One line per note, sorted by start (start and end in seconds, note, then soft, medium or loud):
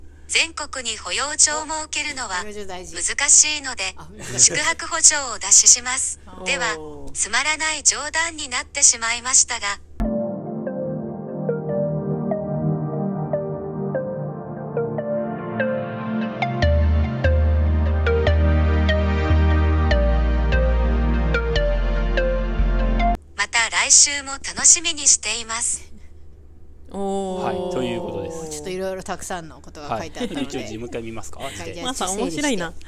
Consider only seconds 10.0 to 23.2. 10.05 14.94 D3 medium
10.05 13.30 D#3 medium
10.05 13.30 G3 medium
10.05 13.30 A#3 medium
10.05 13.30 G4 medium
10.05 10.63 D5 medium
10.67 11.45 C5 medium
11.49 11.68 A#4 medium
11.69 12.27 D5 loud
12.31 13.30 D#5 medium
13.33 14.96 A#2 medium
13.33 14.96 F3 medium
13.33 16.59 A3 medium
13.33 16.59 F4 medium
13.33 13.91 D5 medium
13.95 14.73 C5 medium
14.77 14.96 A#4 medium
14.98 16.61 C3 medium
14.98 16.61 G3 medium
14.98 16.61 D#4 medium
14.98 15.56 D5 loud
15.60 16.38 C5 medium
16.42 16.61 F5 medium
16.62 17.02 D#2 loud
16.62 21.51 D#3 medium
16.62 19.88 G3 medium
16.62 19.88 A#3 medium
16.62 19.88 D#4 medium
16.62 19.88 G4 medium
16.62 17.20 D5 loud
17.24 18.23 D#2 loud
17.24 18.02 C5 medium
18.06 18.26 A#4 medium
18.27 19.25 D#2 loud
18.27 18.85 D5 loud
18.89 19.87 D#5 medium
19.29 19.89 D#2 loud
19.91 20.50 A#1 loud
19.91 21.54 F3 medium
19.91 21.54 A3 medium
19.91 21.54 A#3 medium
19.91 23.15 F4 medium
19.91 20.49 D5 loud
20.52 21.51 A#1 loud
20.52 21.31 C5 medium
21.34 21.54 A#4 medium
21.55 22.54 F1 loud
21.55 23.15 D#3 medium
21.55 23.15 G3 medium
21.55 23.15 A3 medium
21.55 23.15 C4 medium
21.55 22.13 D5 loud
22.17 22.95 C5 medium
22.58 23.15 F1 loud
22.99 23.15 F5 medium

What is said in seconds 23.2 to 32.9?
また来週も楽しみにしています。おー。はいということですちょっといろいろたくさんのことがはい。書いてあったの一応で。もう一回見ますか？じゃあねまあさん面白いな。